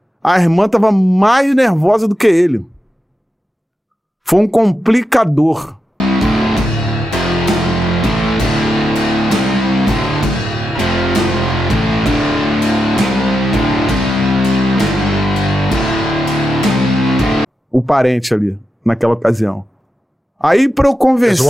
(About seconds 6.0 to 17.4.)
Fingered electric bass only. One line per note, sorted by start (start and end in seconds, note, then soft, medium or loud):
6.00 6.16 C2 loud
6.22 6.54 D1 loud
6.57 7.09 D1 medium
7.12 7.99 F1 loud
8.04 8.37 A1 loud
8.40 9.27 D1 loud
9.31 9.83 C2 loud
9.87 10.20 D1 medium
10.23 10.75 D1 medium
10.79 11.66 F1 loud
11.70 12.03 A1 loud
12.06 12.93 D1 loud
12.97 13.49 C2 loud
13.53 13.86 D1 loud
13.89 14.76 C2 loud
14.80 15.67 G1 medium
15.71 16.59 D1 loud
16.63 17.15 C2 loud
17.19 17.45 D1 loud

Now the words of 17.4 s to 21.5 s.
o parente ali, naquela ocasião. Aí, para eu Fez convencer.